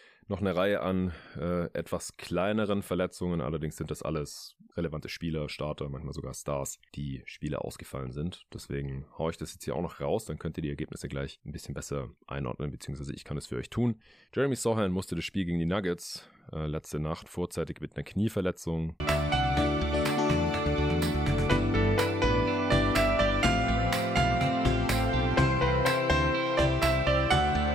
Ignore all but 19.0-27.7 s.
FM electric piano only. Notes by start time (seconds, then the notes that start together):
Already playing: D3 A3 D4 F#4 D5
19.57 D3 A3 D4 E4 D5
19.64 F#4
19.93 A3 D4 F#4 D5
20.17 A3 D4 F#4 A4
21.50 G2 B3 D4 E4 G4 D5
22.71 B3 D4 E4 G4 D5
23.44 A2 A3 C4 F4 G4 C5
24.65 A3 C4 F4 G4 C5
25.37 C3 E4 G4 C5
26.59 E4 G4 C5
27.31 D3 F#4 A4 D5